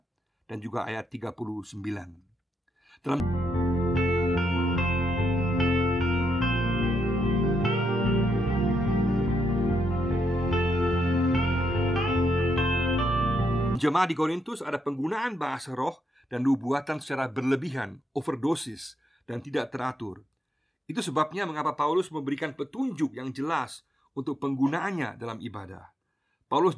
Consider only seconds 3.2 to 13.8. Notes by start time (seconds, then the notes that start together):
Already playing: F1 C3 F3 C4 F4 A5
3.33 C4
3.53 F1 A4
3.75 C4
3.94 F1 A4
4.15 F4
4.35 F2 A#4
4.56 C4
4.76 F1 F3 C5
4.97 C4
5.17 G1 A4
5.38 C4
5.58 F1 A4
5.79 F4
5.99 F1 A#4
6.21 C4
6.40 A#1 A#2 D3 G3 A#3 G4 C5
6.61 A#3
6.81 A#1 G4
7.02 A#3
7.22 A#1 G4
7.43 D4
7.63 A#2 G4 A#4
7.85 A#3
8.04 A#1 A#2
8.26 A#3
8.46 C2 G4
8.67 A#3
8.86 A#1 G4
9.08 D4
9.27 A#1 G4
9.49 A#3
9.69 F1 C3 F3 C4 A5
9.90 C4
10.10 F1 A4
10.31 C4
10.51 F1 A4
10.72 F4
10.92 F2
11.13 C4
11.33 F1 F3 A#4
11.54 C4
11.74 G1 A4
11.95 C4 A4
12.15 F1 A4
12.36 F4
12.57 F1 A4 C5
12.78 C4
12.97 A#1 A#2 D3 G3 A#3 G4 D5
13.19 A#3
13.38 A#1 G4
13.60 A#3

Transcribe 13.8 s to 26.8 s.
jemaah di Korintus ada penggunaan bahasa roh dan nubuatan secara berlebihan, overdosis dan tidak teratur. Itu sebabnya mengapa Paulus memberikan petunjuk yang jelas untuk penggunaannya dalam ibadah. Paulus